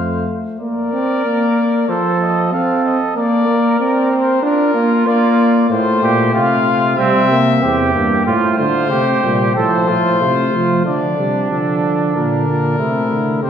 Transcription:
Already playing: bass trombone F2, trombone A3, flugelhorn C5, cornet F5
0.60 trombone A#3, flugelhorn A#4, cornet D5
0.93 trombone C4
1.25 trombone A#3
1.89 trombone F3, flugelhorn A4, cornet C5
2.21 cornet D#5
2.52 trombone C4, flugelhorn A4, cornet F5
2.86 cornet D#5
3.16 trombone A#3, flugelhorn A#4, cornet D5
3.48 trombone A#3
3.80 trombone C4, cornet D5
4.11 cornet C5
4.43 trombone D4, flugelhorn F4, cornet A#4
4.74 trombone A#3
5.07 trombone A#3, cornet D5
5.70 bass trombone A2, trombone A3, flugelhorn F4, cornet C5
6.02 bass trombone A#2, flugelhorn G4
6.34 bass trombone C3, flugelhorn F4, cornet F5
6.98 bass trombone C3, trombone G3, flugelhorn C4, cornet E5
7.30 trombone A#3
7.62 bass trombone E2, trombone C4, flugelhorn G4
7.94 bass trombone G2, trombone A#3
8.26 bass trombone A2, trombone A3, flugelhorn F4, cornet C5
8.59 bass trombone D3, flugelhorn F4
8.91 bass trombone C3, trombone A3, flugelhorn G4
9.24 bass trombone A#2, trombone G3
9.56 bass trombone A2, trombone F3, flugelhorn A4, cornet C5
9.88 bass trombone A2, flugelhorn F4
10.20 bass trombone C3, trombone A3, flugelhorn F4
10.54 bass trombone F3
10.86 bass trombone D3, trombone F3, flugelhorn D4, cornet D5
11.18 bass trombone C3, trombone G3
11.51 bass trombone D3, trombone F3, cornet A4
12.16 bass trombone A#2, trombone D3, cornet A#4
12.48 bass trombone A#2
12.78 bass trombone C3, trombone A3, flugelhorn E4
13.11 bass trombone D3
13.43 bass trombone C3, trombone C4, flugelhorn G4, cornet C5

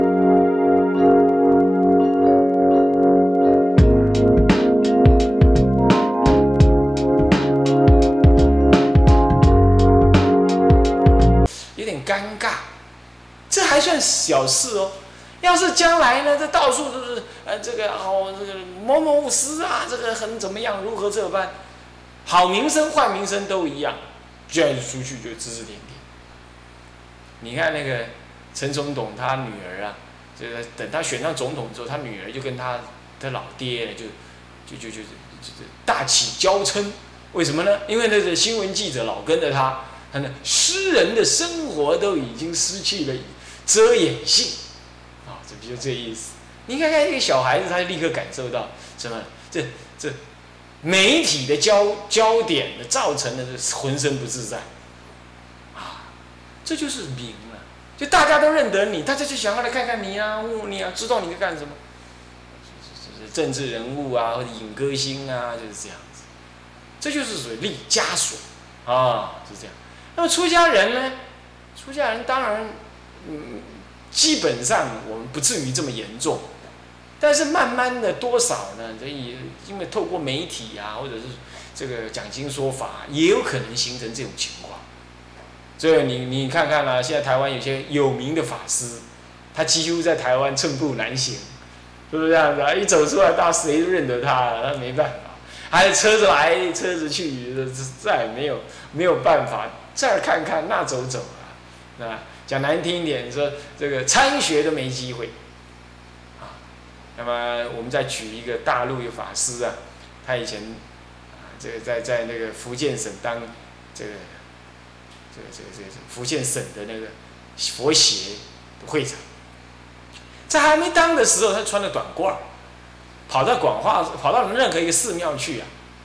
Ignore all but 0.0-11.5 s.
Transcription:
Already playing: analog synth pad F#3 G#4 A#4 F5, vibraphone C#4 F#4 G#4 A#4 D#5 F5
0.95 vibraphone C#4 F#4 G#4 A#4
1.00 vibraphone F5
2.00 vibraphone C#4 F#4 G#4 A#4
2.05 vibraphone F5
2.22 vibraphone C#4 F#4 G#4 A#4
2.26 vibraphone C#5
2.71 vibraphone C#4 F#4 G#4 A#4
2.76 vibraphone F5
3.41 vibraphone C#4 F#4 G#4 A#4
3.46 vibraphone D#5
3.77 upright bass G#1, analog synth pad G#3 C5, vibraphone A#3 F4 G#4, kick, closed hi-hat
3.81 vibraphone C4 A#4 D#5
4.15 closed hi-hat
4.37 upright bass G#1
4.49 snare, closed hi-hat
4.83 vibraphone C4 F4 G#4, closed hi-hat
4.87 vibraphone A#4 F5
5.05 vibraphone C4 F4 G#4 A#4, kick
5.11 vibraphone D#5
5.20 closed hi-hat
5.41 kick
5.55 upright bass C2, closed hi-hat
5.78 vibraphone F5 A#5
5.90 vibraphone F5 C6, snare, closed hi-hat
6.14 vibraphone D#5 G#5
6.23 upright bass C#2, analog synth pad C#3 D#4, vibraphone C#4 D#4 G#4 C5, snare, closed hi-hat
6.28 vibraphone F4 D#5
6.60 kick, closed hi-hat
6.97 closed hi-hat
7.19 upright bass C#2
7.32 snare, closed hi-hat
7.65 vibraphone C#4 F4 G#4 C5, closed hi-hat
7.70 vibraphone F5
7.88 vibraphone C#4 F4 G#4 C5, kick
7.93 vibraphone D#5
8.02 closed hi-hat
8.24 kick
8.35 upright bass C#2, vibraphone C#4 F4 G#4 C5 D#5, closed hi-hat
8.40 vibraphone F5
8.60 vibraphone F5
8.73 vibraphone C5 F5, snare, closed hi-hat
8.95 vibraphone D#5 G#5, kick
9.07 vibraphone F5 G#5 C6, kick, snare, closed hi-hat
9.30 upright bass F1, vibraphone F5 C6
9.42 upright bass F#1, analog synth pad F#3 G#4 A#4 F5, vibraphone C#4 F#4 G#4 A#4, kick, closed hi-hat
9.47 vibraphone F5
9.79 closed hi-hat
10.01 upright bass F#1
10.14 snare, closed hi-hat
10.46 vibraphone C#4 F#4 G#4, closed hi-hat
10.51 vibraphone A#4 F5
10.69 vibraphone C#4 F#4 G#4 A#4, kick
10.73 vibraphone C5
10.85 closed hi-hat
11.06 kick
11.17 upright bass A#1, vibraphone C#4 F#4 G#4 A#4
11.21 vibraphone F5, closed hi-hat

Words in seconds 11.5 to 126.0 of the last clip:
有点尴尬。这还算小事哦，要是将来呢，这到处都是呃，这个哦，这个某某师啊，这个很怎么样，如何这般，好名声坏名声都一样，这样出去就指指点点。你看那个陈总统他女儿啊，这个等他选上总统之后，他女儿就跟他的老爹就就就就就大起娇嗔，为什么呢？因为那个新闻记者老跟着他，他那诗人的生活都已经失去了。遮掩性，啊，这不就这意思？你看看一个小孩子，他就立刻感受到什么？这这媒体的焦焦点的造成的这浑身不自在，啊，这就是名了。就大家都认得你，大家就想要来看看你啊，问问你啊，知道你在干什么？政治人物啊，或者影歌星啊，就是这样子。这就是属于立枷锁啊，是这样。那么出家人呢？出家人当然。嗯，基本上我们不至于这么严重，但是慢慢的多少呢？这也因为透过媒体啊，或者是这个讲经说法，也有可能形成这种情况。所以你你看看啦，现在台湾有些有名的法师，他几乎在台湾寸步难行，是不是这样子啊？一走出来，大谁都认得他了，那没办法。还有车子来车子去，再也没有没有办法，这儿看看那走走啊，那。讲难听一点，说这个参学都没机会，啊，那么我们再举一个大陆有法师啊，他以前啊，这个在在那个福建省当这个这个这个这个福建省的那个佛协会长，在还没当的时候，他穿着短褂跑到广化，跑到任何一个寺庙去啊，